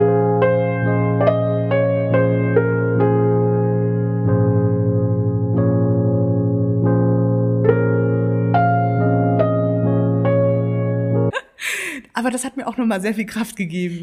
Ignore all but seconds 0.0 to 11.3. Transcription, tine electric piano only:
0.00 0.68 A#2 medium
0.00 0.68 F3 medium
0.00 0.69 C#4 medium
0.00 0.70 G#4 medium
0.00 0.08 B4 medium
0.00 0.24 F5 soft
0.00 0.23 G#5 medium
0.08 0.74 C5 medium
0.82 1.83 A#2 medium
0.82 1.84 F3 medium
0.82 1.85 C#4 medium
0.86 1.85 G#4 medium
0.86 1.86 D#5 medium
2.10 2.94 A#2 medium
2.10 2.95 F3 medium
2.10 2.97 C#4 medium
2.10 2.98 G#4 medium
2.15 2.99 C5 medium
2.95 4.04 A#2 medium
2.95 4.05 F3 medium
2.95 4.05 C#4 medium
2.95 4.06 G#4 medium
3.00 4.06 C5 medium
4.24 4.34 G#2 medium
4.24 5.27 F3 medium
4.24 5.27 C#4 medium
4.24 5.28 G#4 medium
4.29 5.29 A#2 medium
4.29 5.28 C5 medium
5.53 6.55 A#2 medium
5.53 6.55 F3 medium
5.53 6.56 C#4 medium
5.53 6.57 G#4 medium
5.58 6.57 C#5 medium
6.82 7.53 A#2 medium
6.82 7.54 F3 medium
6.82 7.54 C#4 medium
6.82 7.55 G#4 medium
6.86 7.55 C5 medium
7.68 8.69 A#2 medium
7.68 8.70 F3 medium
7.68 8.71 C#4 medium
7.68 8.71 G#4 medium
7.72 8.72 C#5 medium
8.97 9.81 A#2 medium
8.97 9.82 F3 medium
8.97 9.07 C4 medium
8.97 9.84 G#4 medium
9.01 9.85 D#5 medium
9.06 9.83 C#4 medium
9.82 10.90 A#2 medium
9.82 10.91 F3 medium
9.82 10.91 C#4 medium
9.82 10.92 G#4 medium
9.87 10.93 C#5 medium
11.11 11.31 A#2 medium
11.11 11.31 F3 medium
11.11 11.31 C#4 medium
11.11 11.31 G#4 medium
11.16 11.31 A#4 medium

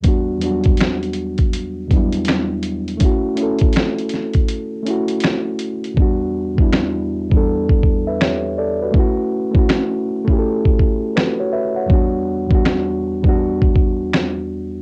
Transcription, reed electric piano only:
0.01 0.33 E2 medium
0.01 0.34 G3 medium
0.01 0.35 B3 medium
0.07 0.36 D4 medium
0.07 0.37 F#4 medium
0.38 1.53 E2 medium
0.38 0.49 F#3 soft
0.42 1.55 B3 medium
0.42 1.56 D4 medium
0.42 1.57 F#4 medium
0.47 1.57 G3 medium
1.88 2.76 E2 medium
1.88 1.98 F#3 medium
1.92 2.78 B3 medium
1.92 2.79 D4 medium
1.92 2.80 E4 medium
1.96 2.80 G3 medium
2.97 3.30 A3 medium
2.97 3.31 C#4 medium
3.03 3.32 E4 medium
3.03 3.33 F#4 medium
3.35 4.49 A3 medium
3.35 4.51 C#4 medium
3.40 4.52 E4 medium
3.40 4.53 A4 medium
4.82 5.71 A3 medium
4.82 5.73 C#4 medium
4.88 5.74 E4 medium
4.88 5.75 F#4 medium
5.94 6.39 E2 medium
5.94 6.40 G3 medium
5.98 6.41 B3 medium
5.98 6.42 D4 medium
5.98 6.43 F#4 medium
6.55 7.08 E2 medium
6.55 7.09 G3 medium
6.55 7.10 B3 medium
6.60 7.10 D4 medium
6.60 7.11 E4 medium
7.29 8.43 E2 medium
7.29 8.44 G3 medium
7.29 8.44 B3 medium
7.35 8.46 D4 medium
7.35 7.85 A4 medium
8.07 8.20 B4 medium
8.07 8.19 E5 medium
8.21 8.56 G4 medium
8.21 8.55 C#5 medium
8.58 8.80 A4 medium
8.58 8.80 D5 medium
8.82 8.98 F#4 medium
8.82 9.16 B4 soft
8.91 9.36 A3 medium
8.91 9.37 C#4 medium
8.97 9.39 E4 medium
8.97 9.40 F#4 medium
9.51 10.04 A3 medium
9.51 10.05 C#4 medium
9.56 10.07 E4 medium
9.56 10.08 F#4 medium
10.25 11.39 A3 medium
10.25 11.40 C#4 medium
10.30 11.41 E4 medium
10.30 10.35 G4 medium
10.39 11.21 A4 medium
11.16 11.38 F#4 medium
11.16 11.38 B4 medium
11.40 11.53 F#4 medium
11.40 11.52 C#5 medium
11.53 11.75 B4 medium
11.53 11.75 E5 medium
11.76 12.12 C#5 medium
11.76 12.11 F#5 medium
11.86 12.32 E2 medium
11.86 12.33 G3 medium
11.86 12.33 B3 medium
11.92 12.35 D4 medium
11.92 12.35 F#4 medium
12.47 13.00 E2 medium
12.47 13.01 G3 medium
12.47 13.02 B3 medium
12.53 13.03 D4 medium
12.53 13.04 F#4 medium
13.21 14.35 E2 medium
13.21 14.36 G3 medium
13.21 14.37 B3 medium
13.27 14.38 D4 medium
13.27 14.39 F#4 loud

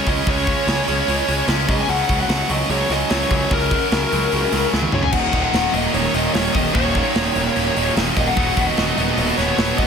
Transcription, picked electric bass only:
0.07 0.20 C#2 loud
0.27 0.52 C#2 medium
0.67 0.80 C#2 medium
0.88 1.01 C#2 loud
1.08 1.21 C#2 medium
1.28 1.41 C#2 medium
1.48 1.68 C#2 loud
1.69 1.81 C#2 loud
1.88 2.01 C#2 loud
2.09 2.22 C#2 loud
2.29 2.42 C#2 medium
2.49 2.62 C#2 loud
2.69 2.82 C#2 medium
2.89 3.02 C#2 medium
3.11 3.23 C#2 medium
3.31 3.43 C#2 loud
3.51 3.76 C#2 loud
3.92 4.04 C#2 medium
4.12 4.25 C#2 medium
4.33 4.45 C#2 medium
4.52 4.65 C#2 medium
4.73 4.85 C#2 medium
4.93 5.06 C#2 loud
5.13 5.26 D#1 medium
5.33 5.46 D#1 medium
5.53 5.66 D#1 medium
5.74 5.86 D#1 medium
5.94 6.06 D#1 loud
6.14 6.27 D#1 medium
6.35 6.47 D#1 medium
6.55 6.67 D#1 loud
6.75 7.00 D#1 medium
7.16 7.28 D#1 medium
7.35 7.48 D#1 loud
7.56 7.69 D#1 medium
7.77 7.89 D#1 medium
7.96 8.09 D#1 medium
8.17 8.29 D#1 loud
8.37 8.50 D#1 medium
8.57 8.70 D#1 medium
8.78 8.90 D#1 loud
8.98 9.10 D#1 loud
9.17 9.30 D#1 loud
9.38 9.50 D#1 medium
9.58 9.71 D#1 medium
9.78 9.86 D#1 loud

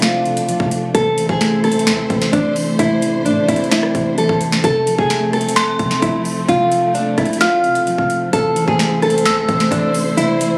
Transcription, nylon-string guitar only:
0.03 0.91 F4 medium
0.95 1.27 A4 loud
1.30 1.62 G#4 medium
1.64 2.29 A4 medium
2.33 2.52 D4 medium
2.79 3.23 E4 loud
3.25 3.45 D4 medium
3.49 3.68 E4 medium
3.72 4.15 E4 medium
4.18 4.37 A4 medium
4.64 4.97 A4 loud
4.98 5.31 G#4 medium
5.34 5.99 A4 medium
6.02 6.22 E4 medium
6.49 6.92 F4 loud
6.94 7.14 D4 medium
7.18 7.37 E4 medium
7.41 8.29 F4 medium
8.33 8.66 A4 loud
8.68 9.00 G#4 medium
9.03 9.68 A4 medium
9.71 9.91 D4 medium
10.17 10.58 E4 loud

